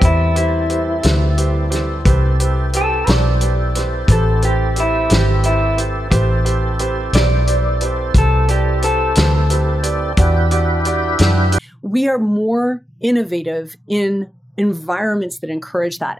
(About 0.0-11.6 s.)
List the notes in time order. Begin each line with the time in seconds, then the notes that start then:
Already playing: G3 C4 E4 A4
0.01 E2 G4 B4 C5, kick, closed hi-hat
0.05 E4
0.35 E4 G4 B4 C5, closed hi-hat
0.70 G4 B4 C5, closed hi-hat
1.03 D2 G4 B4 C5, snare, closed hi-hat
1.38 G4 B4 C5, closed hi-hat
1.70 G4 B4 C5, snare, closed hi-hat
2.05 C2 C4 E4 G4 A4 B4 C5, kick, closed hi-hat
2.40 G4 B4 C5, closed hi-hat
2.73 G4 A4 B4 C5, closed hi-hat
3.07 B1 G4 B4 C5 D5, snare, closed hi-hat
3.41 G4 B4 C5, closed hi-hat
3.75 G4 B4 C5, snare, closed hi-hat
4.08 A1 G4 A4 B4 C5, kick, closed hi-hat
4.42 G4 B4 C5, closed hi-hat
4.76 G4 B4 C5, closed hi-hat
4.80 E4
5.09 G#1 G4 B4 C5, snare, closed hi-hat
5.43 E4 G4 B4 C5, closed hi-hat
5.78 G4 B4 C5, closed hi-hat
6.10 A1 C4 E4 G4 A4 B4 C5, kick, closed hi-hat
6.45 G4 B4 C5, closed hi-hat
6.79 G4 B4 C5, closed hi-hat
7.13 B1 G4 B4 C5 D5, snare, closed hi-hat
7.47 G4 B4 C5, closed hi-hat
7.81 G4 B4 C5, closed hi-hat
8.14 C2 G4 A4 B4 C5, kick, closed hi-hat
8.48 G4 B4 D5, closed hi-hat
8.82 G4 A4 B4 C5, closed hi-hat
9.15 D2 G4 B4 C5, snare, closed hi-hat
9.50 G4 B4 C5, closed hi-hat
9.83 G4 B4 D5, closed hi-hat
10.17 E2 D4 E4 F#4 G4 B4 D5, kick, closed hi-hat
10.51 F#4 G4 D5, closed hi-hat
10.85 F#4 G4 D5, closed hi-hat
11.19 F#2 F#4 G4 D5, snare, closed hi-hat
11.52 F#4 G4 D5, closed hi-hat